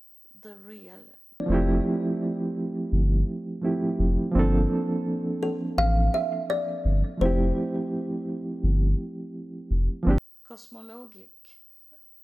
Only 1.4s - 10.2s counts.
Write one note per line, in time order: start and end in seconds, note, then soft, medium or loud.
1.40 1.46 F3 soft
1.40 1.50 A#3 soft
1.40 1.50 C4 soft
1.46 1.80 F1 loud
1.46 3.57 F3 medium
1.46 3.58 A3 medium
1.50 3.59 C4 medium
1.50 3.60 E4 medium
1.50 3.61 G4 medium
2.92 3.23 G1 medium
3.61 4.30 F3 medium
3.61 4.34 A3 soft
3.61 4.34 C4 soft
3.61 4.35 E4 medium
3.61 4.35 G4 soft
3.99 4.17 F1 medium
4.32 4.66 G1 loud
4.32 7.15 F3 medium
4.32 7.15 A#3 medium
4.32 7.16 C4 medium
4.37 7.17 D4 medium
4.37 7.18 A4 medium
5.43 5.79 A4 medium
5.78 6.09 A1 medium
5.78 6.14 F5 loud
6.14 6.47 E5 medium
6.50 7.23 D5 medium
6.85 7.03 G1 medium
7.17 7.52 F1 loud
7.17 10.00 F3 soft
7.17 10.01 A3 medium
7.17 10.02 C4 medium
7.17 9.31 C5 medium
7.23 10.03 E4 medium
7.23 10.04 G4 medium
8.64 8.95 G1 medium
9.71 9.88 F1 medium
10.03 10.18 G1 loud
10.03 10.18 F3 medium
10.03 10.18 A#3 medium
10.03 10.18 C4 medium
10.09 10.18 D4 medium
10.09 10.18 G4 medium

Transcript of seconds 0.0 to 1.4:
the real